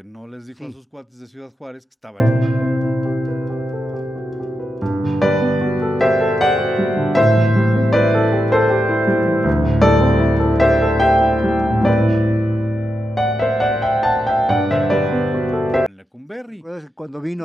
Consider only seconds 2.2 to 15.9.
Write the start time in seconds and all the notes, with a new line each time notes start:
2.20 C3 C5
2.42 E4
2.61 C4
2.84 E4
3.05 G4
3.28 B4
3.50 G4
3.73 A4
3.93 G4
4.16 F#4
4.40 G4
4.59 B4
4.82 G2
5.03 D3
5.22 G3 B4 D5
5.41 B3
5.61 F#4
5.82 A4
6.01 G4 C5 E5
6.21 A4
6.41 G4 D5 F#5
6.58 F#4
6.78 G3
6.97 D3
7.15 A2 C5 E5
7.36 E3
7.56 G3
7.76 C4
7.93 E4 B4 D5
8.14 A4
8.33 G4
8.52 A4 C5
8.70 G4
8.89 E4
9.07 G3
9.26 E3
9.44 D2
9.62 A2
9.81 G3 A4 D5
10.01 C4
10.20 E4
10.39 A4
10.60 G4 C5 E5
10.82 A4
11.00 G4 E5 G5
11.21 E4
11.43 G3
11.66 A2
11.81 A2 G3 C4 E4
11.85 B4 D5
13.17 D5 F#5
13.39 C5 E5
13.60 D5 F#5
13.82 E5 G5
14.03 F#5 A5
14.27 E5 G5
14.49 G2 D5 F#5
14.71 D3 C5 E5
14.90 G3 B4 D5
15.12 B3
15.34 F#4
15.53 A4
15.74 G4 C5 E5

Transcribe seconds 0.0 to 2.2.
no les dijo a sus cuates de Ciudad Juárez que estaba